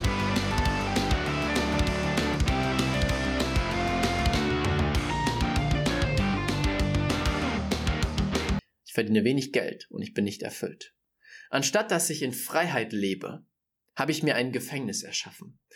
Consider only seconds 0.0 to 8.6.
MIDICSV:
0, 0, Header, 1, 6, 480
1, 0, Start_track
1, 0, Tempo, 307062
1, 63, Time_signature, 4, 2, 24, 8
1, 13428, End_track
2, 0, Start_track
2, 0, Title_t, "Lead electric guitar"
2, 0, Program_c, 0, 29
2, 71, Note_on_c, 0, 71, 114
2, 116, Note_on_c, 0, 59, 80
2, 425, Note_off_c, 0, 59, 0
2, 436, Note_off_c, 0, 71, 0
2, 468, Note_on_c, 0, 74, 98
2, 476, Note_on_c, 0, 62, 72
2, 785, Note_off_c, 0, 62, 0
2, 800, Note_on_c, 0, 81, 116
2, 812, Note_on_c, 0, 69, 88
2, 814, Note_off_c, 0, 74, 0
2, 1347, Note_off_c, 0, 81, 0
2, 1354, Note_off_c, 0, 69, 0
2, 1362, Note_on_c, 0, 79, 112
2, 1389, Note_on_c, 0, 67, 89
2, 1718, Note_off_c, 0, 67, 0
2, 1740, Note_off_c, 0, 79, 0
2, 1764, Note_on_c, 0, 78, 100
2, 1777, Note_on_c, 0, 66, 73
2, 1982, Note_off_c, 0, 66, 0
2, 1993, Note_off_c, 0, 78, 0
2, 1999, Note_on_c, 0, 76, 123
2, 2019, Note_on_c, 0, 64, 90
2, 2315, Note_on_c, 0, 74, 94
2, 2323, Note_off_c, 0, 76, 0
2, 2333, Note_off_c, 0, 64, 0
2, 2338, Note_on_c, 0, 62, 78
2, 2659, Note_off_c, 0, 74, 0
2, 2671, Note_off_c, 0, 62, 0
2, 2714, Note_on_c, 0, 62, 90
2, 2725, Note_on_c, 0, 74, 94
2, 3600, Note_off_c, 0, 62, 0
2, 3603, Note_off_c, 0, 74, 0
2, 3860, Note_on_c, 0, 67, 87
2, 3878, Note_on_c, 0, 79, 110
2, 4209, Note_off_c, 0, 67, 0
2, 4246, Note_off_c, 0, 79, 0
2, 4253, Note_on_c, 0, 76, 97
2, 4260, Note_on_c, 0, 64, 67
2, 4586, Note_off_c, 0, 76, 0
2, 4587, Note_off_c, 0, 64, 0
2, 4587, Note_on_c, 0, 62, 87
2, 4595, Note_on_c, 0, 74, 111
2, 5265, Note_off_c, 0, 62, 0
2, 5342, Note_off_c, 0, 74, 0
2, 5353, Note_on_c, 0, 76, 94
2, 5370, Note_on_c, 0, 64, 72
2, 5787, Note_off_c, 0, 76, 0
2, 5796, Note_off_c, 0, 64, 0
2, 5816, Note_on_c, 0, 65, 86
2, 5838, Note_on_c, 0, 77, 107
2, 6257, Note_off_c, 0, 65, 0
2, 6269, Note_off_c, 0, 77, 0
2, 6309, Note_on_c, 0, 77, 102
2, 6326, Note_on_c, 0, 65, 77
2, 6754, Note_off_c, 0, 65, 0
2, 6788, Note_on_c, 0, 66, 72
2, 6791, Note_off_c, 0, 77, 0
2, 6797, Note_on_c, 0, 78, 72
2, 7448, Note_off_c, 0, 66, 0
2, 7449, Note_off_c, 0, 78, 0
2, 7975, Note_on_c, 0, 82, 102
2, 8438, Note_off_c, 0, 82, 0
2, 8481, Note_on_c, 0, 79, 79
2, 8698, Note_off_c, 0, 79, 0
2, 8729, Note_on_c, 0, 77, 88
2, 8987, Note_off_c, 0, 77, 0
2, 8987, Note_on_c, 0, 74, 79
2, 9192, Note_off_c, 0, 74, 0
2, 9218, Note_on_c, 0, 73, 84
2, 9444, Note_off_c, 0, 73, 0
2, 9444, Note_on_c, 0, 72, 80
2, 9661, Note_off_c, 0, 72, 0
2, 9693, Note_on_c, 0, 67, 95
2, 9906, Note_off_c, 0, 67, 0
2, 9952, Note_on_c, 0, 65, 81
2, 10207, Note_off_c, 0, 65, 0
2, 10207, Note_on_c, 0, 62, 91
2, 10405, Note_off_c, 0, 62, 0
2, 10437, Note_on_c, 0, 62, 105
2, 11808, Note_off_c, 0, 62, 0
2, 13428, End_track
3, 0, Start_track
3, 0, Title_t, "Overdriven electric guitar"
3, 0, Program_c, 1, 29
3, 3407, Note_on_c, 1, 50, 97
3, 3424, Note_on_c, 1, 54, 89
3, 3437, Note_on_c, 1, 57, 94
3, 3457, Note_on_c, 1, 62, 82
3, 3635, Note_off_c, 1, 50, 0
3, 3643, Note_off_c, 1, 54, 0
3, 3650, Note_off_c, 1, 57, 0
3, 3660, Note_off_c, 1, 62, 0
3, 13428, End_track
4, 0, Start_track
4, 0, Title_t, "Overdriven electric guitar"
4, 0, Program_c, 2, 29
4, 48, Note_on_c, 2, 43, 98
4, 61, Note_on_c, 2, 50, 105
4, 71, Note_on_c, 2, 55, 98
4, 80, Note_on_c, 2, 59, 97
4, 95, Note_on_c, 2, 62, 88
4, 759, Note_off_c, 2, 43, 0
4, 759, Note_off_c, 2, 62, 0
4, 765, Note_off_c, 2, 50, 0
4, 765, Note_on_c, 2, 62, 81
4, 770, Note_off_c, 2, 59, 0
4, 771, Note_off_c, 2, 55, 0
4, 789, Note_on_c, 2, 59, 81
4, 791, Note_on_c, 2, 55, 86
4, 805, Note_on_c, 2, 50, 77
4, 806, Note_on_c, 2, 43, 71
4, 1702, Note_off_c, 2, 50, 0
4, 1716, Note_off_c, 2, 62, 0
4, 1721, Note_on_c, 2, 50, 104
4, 1728, Note_off_c, 2, 55, 0
4, 1728, Note_off_c, 2, 59, 0
4, 1736, Note_off_c, 2, 43, 0
4, 1748, Note_on_c, 2, 54, 97
4, 1755, Note_on_c, 2, 57, 108
4, 1766, Note_on_c, 2, 62, 115
4, 2420, Note_off_c, 2, 50, 0
4, 2428, Note_off_c, 2, 54, 0
4, 2439, Note_on_c, 2, 50, 72
4, 2442, Note_off_c, 2, 57, 0
4, 2447, Note_on_c, 2, 54, 83
4, 2455, Note_off_c, 2, 62, 0
4, 2461, Note_on_c, 2, 57, 70
4, 2472, Note_on_c, 2, 62, 78
4, 3629, Note_off_c, 2, 50, 0
4, 3634, Note_off_c, 2, 54, 0
4, 3640, Note_off_c, 2, 57, 0
4, 3646, Note_off_c, 2, 62, 0
4, 3867, Note_on_c, 2, 48, 86
4, 3883, Note_on_c, 2, 55, 97
4, 3891, Note_on_c, 2, 60, 105
4, 3901, Note_on_c, 2, 64, 105
4, 4563, Note_off_c, 2, 64, 0
4, 4582, Note_on_c, 2, 64, 101
4, 4583, Note_off_c, 2, 48, 0
4, 4586, Note_off_c, 2, 60, 0
4, 4591, Note_off_c, 2, 55, 0
4, 4605, Note_on_c, 2, 60, 87
4, 4626, Note_on_c, 2, 55, 75
4, 4628, Note_on_c, 2, 48, 72
4, 5539, Note_off_c, 2, 64, 0
4, 5551, Note_off_c, 2, 60, 0
4, 5561, Note_off_c, 2, 55, 0
4, 5562, Note_off_c, 2, 48, 0
4, 5572, Note_on_c, 2, 53, 102
4, 5581, Note_on_c, 2, 57, 105
4, 5599, Note_on_c, 2, 60, 114
4, 5605, Note_on_c, 2, 65, 109
4, 6262, Note_off_c, 2, 53, 0
4, 6279, Note_off_c, 2, 57, 0
4, 6280, Note_on_c, 2, 53, 71
4, 6288, Note_off_c, 2, 60, 0
4, 6291, Note_off_c, 2, 65, 0
4, 6300, Note_on_c, 2, 57, 69
4, 6315, Note_on_c, 2, 60, 76
4, 6327, Note_on_c, 2, 65, 89
4, 6749, Note_off_c, 2, 53, 0
4, 6759, Note_off_c, 2, 57, 0
4, 6763, Note_on_c, 2, 50, 104
4, 6766, Note_off_c, 2, 60, 0
4, 6772, Note_off_c, 2, 65, 0
4, 6783, Note_on_c, 2, 57, 114
4, 6801, Note_on_c, 2, 62, 103
4, 6819, Note_on_c, 2, 66, 118
4, 7464, Note_off_c, 2, 66, 0
4, 7470, Note_off_c, 2, 50, 0
4, 7474, Note_off_c, 2, 62, 0
4, 7480, Note_off_c, 2, 57, 0
4, 7483, Note_on_c, 2, 66, 97
4, 7493, Note_on_c, 2, 62, 94
4, 7509, Note_on_c, 2, 57, 87
4, 7529, Note_on_c, 2, 50, 77
4, 7710, Note_off_c, 2, 66, 0
4, 7715, Note_off_c, 2, 62, 0
4, 7723, Note_off_c, 2, 50, 0
4, 7723, Note_off_c, 2, 57, 0
4, 7731, Note_on_c, 2, 46, 91
4, 7742, Note_on_c, 2, 50, 87
4, 7753, Note_on_c, 2, 53, 101
4, 7955, Note_off_c, 2, 46, 0
4, 7960, Note_off_c, 2, 50, 0
4, 7966, Note_off_c, 2, 53, 0
4, 7986, Note_on_c, 2, 46, 75
4, 7990, Note_on_c, 2, 50, 92
4, 8193, Note_off_c, 2, 46, 0
4, 8195, Note_off_c, 2, 50, 0
4, 8223, Note_on_c, 2, 46, 70
4, 8229, Note_on_c, 2, 50, 72
4, 8432, Note_off_c, 2, 46, 0
4, 8435, Note_off_c, 2, 50, 0
4, 8465, Note_on_c, 2, 46, 88
4, 8476, Note_on_c, 2, 50, 96
4, 8482, Note_on_c, 2, 53, 95
4, 8682, Note_off_c, 2, 46, 0
4, 8688, Note_off_c, 2, 50, 0
4, 8691, Note_off_c, 2, 53, 0
4, 8699, Note_on_c, 2, 46, 94
4, 8707, Note_on_c, 2, 50, 102
4, 8910, Note_off_c, 2, 46, 0
4, 8914, Note_off_c, 2, 50, 0
4, 8939, Note_on_c, 2, 46, 71
4, 8941, Note_on_c, 2, 50, 81
4, 9151, Note_off_c, 2, 46, 0
4, 9151, Note_off_c, 2, 50, 0
4, 9180, Note_on_c, 2, 46, 95
4, 9189, Note_on_c, 2, 50, 97
4, 9203, Note_on_c, 2, 53, 120
4, 9401, Note_off_c, 2, 46, 0
4, 9405, Note_off_c, 2, 50, 0
4, 9412, Note_off_c, 2, 53, 0
4, 9429, Note_on_c, 2, 46, 82
4, 9437, Note_on_c, 2, 50, 87
4, 9636, Note_off_c, 2, 46, 0
4, 9640, Note_off_c, 2, 50, 0
4, 9672, Note_on_c, 2, 43, 77
4, 9675, Note_on_c, 2, 50, 86
4, 9681, Note_on_c, 2, 55, 105
4, 9877, Note_off_c, 2, 43, 0
4, 9889, Note_off_c, 2, 50, 0
4, 9893, Note_off_c, 2, 55, 0
4, 9896, Note_on_c, 2, 43, 72
4, 9905, Note_on_c, 2, 50, 77
4, 10111, Note_off_c, 2, 43, 0
4, 10115, Note_off_c, 2, 50, 0
4, 10155, Note_on_c, 2, 43, 64
4, 10155, Note_on_c, 2, 50, 75
4, 10351, Note_off_c, 2, 43, 0
4, 10361, Note_off_c, 2, 50, 0
4, 10370, Note_on_c, 2, 43, 95
4, 10384, Note_on_c, 2, 55, 106
4, 10386, Note_on_c, 2, 50, 93
4, 10598, Note_off_c, 2, 43, 0
4, 10605, Note_off_c, 2, 55, 0
4, 10606, Note_off_c, 2, 50, 0
4, 10622, Note_on_c, 2, 43, 73
4, 10626, Note_on_c, 2, 50, 91
4, 10835, Note_off_c, 2, 43, 0
4, 10837, Note_off_c, 2, 50, 0
4, 10864, Note_on_c, 2, 43, 77
4, 10872, Note_on_c, 2, 50, 88
4, 11066, Note_off_c, 2, 43, 0
4, 11080, Note_off_c, 2, 50, 0
4, 11085, Note_on_c, 2, 43, 98
4, 11106, Note_on_c, 2, 55, 104
4, 11107, Note_on_c, 2, 50, 95
4, 11317, Note_off_c, 2, 43, 0
4, 11327, Note_off_c, 2, 55, 0
4, 11328, Note_off_c, 2, 50, 0
4, 11336, Note_on_c, 2, 51, 98
4, 11346, Note_on_c, 2, 55, 90
4, 11350, Note_on_c, 2, 58, 104
4, 11563, Note_off_c, 2, 51, 0
4, 11568, Note_off_c, 2, 55, 0
4, 11570, Note_off_c, 2, 58, 0
4, 11582, Note_on_c, 2, 51, 81
4, 11591, Note_on_c, 2, 55, 94
4, 11608, Note_on_c, 2, 58, 98
4, 11789, Note_off_c, 2, 51, 0
4, 11802, Note_off_c, 2, 55, 0
4, 11808, Note_on_c, 2, 51, 78
4, 11819, Note_off_c, 2, 58, 0
4, 11821, Note_on_c, 2, 55, 87
4, 12030, Note_off_c, 2, 51, 0
4, 12037, Note_off_c, 2, 55, 0
4, 12056, Note_on_c, 2, 51, 84
4, 12070, Note_on_c, 2, 55, 83
4, 12274, Note_off_c, 2, 51, 0
4, 12281, Note_off_c, 2, 55, 0
4, 12302, Note_on_c, 2, 51, 88
4, 12311, Note_on_c, 2, 55, 87
4, 12319, Note_on_c, 2, 58, 114
4, 12510, Note_off_c, 2, 51, 0
4, 12518, Note_off_c, 2, 55, 0
4, 12529, Note_on_c, 2, 51, 83
4, 12536, Note_off_c, 2, 58, 0
4, 12537, Note_on_c, 2, 55, 89
4, 12752, Note_off_c, 2, 51, 0
4, 12756, Note_off_c, 2, 55, 0
4, 12779, Note_on_c, 2, 51, 78
4, 12786, Note_on_c, 2, 55, 83
4, 12980, Note_off_c, 2, 51, 0
4, 12982, Note_off_c, 2, 55, 0
4, 12999, Note_on_c, 2, 51, 93
4, 13001, Note_on_c, 2, 55, 96
4, 13021, Note_on_c, 2, 58, 115
4, 13231, Note_off_c, 2, 51, 0
4, 13233, Note_off_c, 2, 55, 0
4, 13248, Note_off_c, 2, 58, 0
4, 13250, Note_on_c, 2, 51, 80
4, 13251, Note_on_c, 2, 55, 83
4, 13428, Note_off_c, 2, 51, 0
4, 13428, Note_off_c, 2, 55, 0
4, 13428, End_track
5, 0, Start_track
5, 0, Title_t, "Picked electric bass"
5, 0, Program_c, 3, 34
5, 63, Note_on_c, 3, 31, 87
5, 290, Note_off_c, 3, 31, 0
5, 303, Note_on_c, 3, 31, 97
5, 530, Note_off_c, 3, 31, 0
5, 548, Note_on_c, 3, 31, 84
5, 772, Note_off_c, 3, 31, 0
5, 798, Note_on_c, 3, 31, 90
5, 1017, Note_off_c, 3, 31, 0
5, 1027, Note_on_c, 3, 31, 101
5, 1241, Note_off_c, 3, 31, 0
5, 1250, Note_on_c, 3, 31, 88
5, 1482, Note_off_c, 3, 31, 0
5, 1493, Note_on_c, 3, 31, 100
5, 1723, Note_off_c, 3, 31, 0
5, 1733, Note_on_c, 3, 38, 92
5, 1962, Note_off_c, 3, 38, 0
5, 1978, Note_on_c, 3, 38, 96
5, 2205, Note_off_c, 3, 38, 0
5, 2243, Note_on_c, 3, 38, 94
5, 2448, Note_off_c, 3, 38, 0
5, 2458, Note_on_c, 3, 38, 95
5, 2684, Note_off_c, 3, 38, 0
5, 2710, Note_on_c, 3, 38, 92
5, 2916, Note_off_c, 3, 38, 0
5, 2926, Note_on_c, 3, 38, 99
5, 3157, Note_off_c, 3, 38, 0
5, 3179, Note_on_c, 3, 38, 97
5, 3403, Note_off_c, 3, 38, 0
5, 3423, Note_on_c, 3, 38, 96
5, 3632, Note_off_c, 3, 38, 0
5, 3641, Note_on_c, 3, 38, 100
5, 3860, Note_off_c, 3, 38, 0
5, 3870, Note_on_c, 3, 36, 98
5, 4107, Note_off_c, 3, 36, 0
5, 4120, Note_on_c, 3, 36, 98
5, 4341, Note_off_c, 3, 36, 0
5, 4350, Note_on_c, 3, 36, 91
5, 4587, Note_off_c, 3, 36, 0
5, 4600, Note_on_c, 3, 36, 96
5, 4824, Note_off_c, 3, 36, 0
5, 4834, Note_on_c, 3, 36, 100
5, 5068, Note_off_c, 3, 36, 0
5, 5092, Note_on_c, 3, 36, 87
5, 5317, Note_off_c, 3, 36, 0
5, 5328, Note_on_c, 3, 36, 110
5, 5549, Note_off_c, 3, 36, 0
5, 5558, Note_on_c, 3, 29, 98
5, 5790, Note_off_c, 3, 29, 0
5, 5838, Note_on_c, 3, 29, 93
5, 6036, Note_off_c, 3, 29, 0
5, 6045, Note_on_c, 3, 29, 99
5, 6273, Note_off_c, 3, 29, 0
5, 6298, Note_on_c, 3, 29, 93
5, 6520, Note_off_c, 3, 29, 0
5, 6553, Note_on_c, 3, 37, 94
5, 6768, Note_off_c, 3, 37, 0
5, 6774, Note_on_c, 3, 38, 109
5, 6998, Note_off_c, 3, 38, 0
5, 7019, Note_on_c, 3, 38, 97
5, 7241, Note_off_c, 3, 38, 0
5, 7252, Note_on_c, 3, 38, 98
5, 7477, Note_off_c, 3, 38, 0
5, 7499, Note_on_c, 3, 38, 106
5, 7721, Note_off_c, 3, 38, 0
5, 7732, Note_on_c, 3, 34, 86
5, 7897, Note_off_c, 3, 34, 0
5, 7985, Note_on_c, 3, 34, 87
5, 8146, Note_off_c, 3, 34, 0
5, 8213, Note_on_c, 3, 34, 85
5, 8547, Note_off_c, 3, 34, 0
5, 8695, Note_on_c, 3, 34, 94
5, 9028, Note_off_c, 3, 34, 0
5, 9151, Note_on_c, 3, 34, 92
5, 9326, Note_off_c, 3, 34, 0
5, 9408, Note_on_c, 3, 33, 90
5, 9577, Note_off_c, 3, 33, 0
5, 9646, Note_on_c, 3, 31, 91
5, 9816, Note_off_c, 3, 31, 0
5, 9873, Note_on_c, 3, 31, 93
5, 10047, Note_off_c, 3, 31, 0
5, 10112, Note_on_c, 3, 31, 94
5, 10287, Note_off_c, 3, 31, 0
5, 10383, Note_on_c, 3, 31, 81
5, 10548, Note_off_c, 3, 31, 0
5, 10623, Note_on_c, 3, 31, 90
5, 10788, Note_off_c, 3, 31, 0
5, 10854, Note_on_c, 3, 31, 98
5, 11022, Note_off_c, 3, 31, 0
5, 11068, Note_on_c, 3, 28, 101
5, 11246, Note_off_c, 3, 28, 0
5, 11342, Note_on_c, 3, 39, 96
5, 11508, Note_off_c, 3, 39, 0
5, 11585, Note_on_c, 3, 39, 96
5, 11751, Note_off_c, 3, 39, 0
5, 11829, Note_on_c, 3, 39, 91
5, 11993, Note_off_c, 3, 39, 0
5, 12083, Note_on_c, 3, 39, 93
5, 12411, Note_off_c, 3, 39, 0
5, 12533, Note_on_c, 3, 39, 92
5, 12872, Note_off_c, 3, 39, 0
5, 13008, Note_on_c, 3, 39, 94
5, 13181, Note_off_c, 3, 39, 0
5, 13270, Note_on_c, 3, 39, 95
5, 13428, Note_off_c, 3, 39, 0
5, 13428, End_track
6, 0, Start_track
6, 0, Title_t, "Drums"
6, 60, Note_on_c, 9, 49, 87
6, 71, Note_on_c, 9, 36, 117
6, 217, Note_off_c, 9, 49, 0
6, 227, Note_off_c, 9, 36, 0
6, 303, Note_on_c, 9, 49, 74
6, 460, Note_off_c, 9, 49, 0
6, 557, Note_on_c, 9, 49, 96
6, 568, Note_on_c, 9, 38, 127
6, 714, Note_off_c, 9, 49, 0
6, 725, Note_off_c, 9, 38, 0
6, 792, Note_on_c, 9, 49, 72
6, 907, Note_on_c, 9, 36, 98
6, 949, Note_off_c, 9, 49, 0
6, 1017, Note_on_c, 9, 49, 102
6, 1025, Note_off_c, 9, 36, 0
6, 1025, Note_on_c, 9, 36, 121
6, 1174, Note_off_c, 9, 49, 0
6, 1181, Note_off_c, 9, 36, 0
6, 1263, Note_on_c, 9, 49, 71
6, 1419, Note_off_c, 9, 49, 0
6, 1494, Note_on_c, 9, 49, 85
6, 1505, Note_on_c, 9, 38, 120
6, 1650, Note_off_c, 9, 49, 0
6, 1661, Note_off_c, 9, 38, 0
6, 1729, Note_on_c, 9, 49, 61
6, 1735, Note_on_c, 9, 36, 98
6, 1885, Note_off_c, 9, 49, 0
6, 1892, Note_off_c, 9, 36, 0
6, 1970, Note_on_c, 9, 49, 86
6, 2127, Note_off_c, 9, 49, 0
6, 2219, Note_on_c, 9, 49, 65
6, 2375, Note_off_c, 9, 49, 0
6, 2429, Note_on_c, 9, 49, 98
6, 2440, Note_on_c, 9, 38, 126
6, 2585, Note_off_c, 9, 49, 0
6, 2596, Note_off_c, 9, 38, 0
6, 2689, Note_on_c, 9, 49, 68
6, 2804, Note_on_c, 9, 36, 107
6, 2845, Note_off_c, 9, 49, 0
6, 2922, Note_on_c, 9, 49, 101
6, 2923, Note_off_c, 9, 36, 0
6, 2923, Note_on_c, 9, 36, 113
6, 3078, Note_off_c, 9, 49, 0
6, 3080, Note_off_c, 9, 36, 0
6, 3172, Note_on_c, 9, 49, 63
6, 3329, Note_off_c, 9, 49, 0
6, 3390, Note_on_c, 9, 49, 87
6, 3401, Note_on_c, 9, 38, 111
6, 3547, Note_off_c, 9, 49, 0
6, 3558, Note_off_c, 9, 38, 0
6, 3647, Note_on_c, 9, 49, 64
6, 3755, Note_on_c, 9, 36, 92
6, 3803, Note_off_c, 9, 49, 0
6, 3875, Note_off_c, 9, 36, 0
6, 3875, Note_on_c, 9, 36, 113
6, 3877, Note_on_c, 9, 49, 85
6, 4032, Note_off_c, 9, 36, 0
6, 4033, Note_off_c, 9, 49, 0
6, 4113, Note_on_c, 9, 49, 72
6, 4269, Note_off_c, 9, 49, 0
6, 4353, Note_on_c, 9, 49, 110
6, 4364, Note_on_c, 9, 38, 125
6, 4510, Note_off_c, 9, 49, 0
6, 4520, Note_off_c, 9, 38, 0
6, 4591, Note_on_c, 9, 49, 84
6, 4717, Note_on_c, 9, 36, 92
6, 4748, Note_off_c, 9, 49, 0
6, 4826, Note_on_c, 9, 49, 103
6, 4836, Note_off_c, 9, 36, 0
6, 4836, Note_on_c, 9, 36, 104
6, 4983, Note_off_c, 9, 49, 0
6, 4992, Note_off_c, 9, 36, 0
6, 5072, Note_on_c, 9, 49, 63
6, 5228, Note_off_c, 9, 49, 0
6, 5308, Note_on_c, 9, 49, 103
6, 5319, Note_on_c, 9, 38, 124
6, 5464, Note_off_c, 9, 49, 0
6, 5475, Note_off_c, 9, 38, 0
6, 5562, Note_on_c, 9, 36, 99
6, 5566, Note_on_c, 9, 49, 68
6, 5719, Note_off_c, 9, 36, 0
6, 5722, Note_off_c, 9, 49, 0
6, 5800, Note_on_c, 9, 49, 83
6, 5956, Note_off_c, 9, 49, 0
6, 6055, Note_on_c, 9, 49, 66
6, 6212, Note_off_c, 9, 49, 0
6, 6296, Note_on_c, 9, 49, 93
6, 6307, Note_on_c, 9, 38, 118
6, 6452, Note_off_c, 9, 49, 0
6, 6463, Note_off_c, 9, 38, 0
6, 6541, Note_on_c, 9, 49, 69
6, 6656, Note_on_c, 9, 36, 102
6, 6697, Note_off_c, 9, 49, 0
6, 6776, Note_off_c, 9, 36, 0
6, 6776, Note_on_c, 9, 36, 106
6, 6785, Note_on_c, 9, 38, 73
6, 6932, Note_off_c, 9, 36, 0
6, 6942, Note_off_c, 9, 38, 0
6, 7040, Note_on_c, 9, 48, 70
6, 7196, Note_off_c, 9, 48, 0
6, 7262, Note_on_c, 9, 45, 112
6, 7419, Note_off_c, 9, 45, 0
6, 7489, Note_on_c, 9, 43, 106
6, 7646, Note_off_c, 9, 43, 0
6, 7732, Note_on_c, 9, 49, 63
6, 7732, Note_on_c, 9, 57, 126
6, 7734, Note_on_c, 9, 36, 106
6, 7888, Note_off_c, 9, 49, 0
6, 7888, Note_off_c, 9, 57, 0
6, 7890, Note_off_c, 9, 36, 0
6, 8225, Note_on_c, 9, 49, 65
6, 8236, Note_on_c, 9, 38, 114
6, 8381, Note_off_c, 9, 49, 0
6, 8392, Note_off_c, 9, 38, 0
6, 8452, Note_on_c, 9, 36, 97
6, 8608, Note_off_c, 9, 36, 0
6, 8686, Note_on_c, 9, 49, 67
6, 8692, Note_on_c, 9, 36, 114
6, 8842, Note_off_c, 9, 49, 0
6, 8848, Note_off_c, 9, 36, 0
6, 8928, Note_on_c, 9, 36, 84
6, 9084, Note_off_c, 9, 36, 0
6, 9152, Note_on_c, 9, 49, 67
6, 9163, Note_on_c, 9, 38, 113
6, 9308, Note_off_c, 9, 49, 0
6, 9319, Note_off_c, 9, 38, 0
6, 9408, Note_on_c, 9, 36, 80
6, 9564, Note_off_c, 9, 36, 0
6, 9652, Note_on_c, 9, 36, 91
6, 9661, Note_on_c, 9, 49, 63
6, 9809, Note_off_c, 9, 36, 0
6, 9817, Note_off_c, 9, 49, 0
6, 10127, Note_on_c, 9, 49, 61
6, 10138, Note_on_c, 9, 38, 123
6, 10283, Note_off_c, 9, 49, 0
6, 10294, Note_off_c, 9, 38, 0
6, 10380, Note_on_c, 9, 36, 92
6, 10536, Note_off_c, 9, 36, 0
6, 10622, Note_on_c, 9, 49, 66
6, 10623, Note_on_c, 9, 36, 109
6, 10779, Note_off_c, 9, 36, 0
6, 10779, Note_off_c, 9, 49, 0
6, 10859, Note_on_c, 9, 36, 73
6, 11015, Note_off_c, 9, 36, 0
6, 11089, Note_on_c, 9, 49, 57
6, 11100, Note_on_c, 9, 38, 110
6, 11245, Note_off_c, 9, 49, 0
6, 11256, Note_off_c, 9, 38, 0
6, 11343, Note_on_c, 9, 36, 107
6, 11353, Note_on_c, 9, 49, 106
6, 11499, Note_off_c, 9, 36, 0
6, 11509, Note_off_c, 9, 49, 0
6, 11590, Note_on_c, 9, 49, 61
6, 11746, Note_off_c, 9, 49, 0
6, 12051, Note_on_c, 9, 49, 68
6, 12062, Note_on_c, 9, 38, 125
6, 12208, Note_off_c, 9, 49, 0
6, 12218, Note_off_c, 9, 38, 0
6, 12306, Note_on_c, 9, 36, 100
6, 12463, Note_off_c, 9, 36, 0
6, 12546, Note_on_c, 9, 36, 113
6, 12547, Note_on_c, 9, 49, 73
6, 12702, Note_off_c, 9, 36, 0
6, 12703, Note_off_c, 9, 49, 0
6, 12790, Note_on_c, 9, 36, 89
6, 12946, Note_off_c, 9, 36, 0
6, 13045, Note_on_c, 9, 49, 60
6, 13056, Note_on_c, 9, 38, 119
6, 13202, Note_off_c, 9, 49, 0
6, 13213, Note_off_c, 9, 38, 0
6, 13270, Note_on_c, 9, 36, 81
6, 13426, Note_off_c, 9, 36, 0
6, 13428, End_track
0, 0, End_of_file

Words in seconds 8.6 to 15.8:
Ich verdiene wenig Geld und ich bin nicht erfüllt. Anstatt dass ich in Freiheit lebe, habe ich mir ein Gefängnis erschaffen.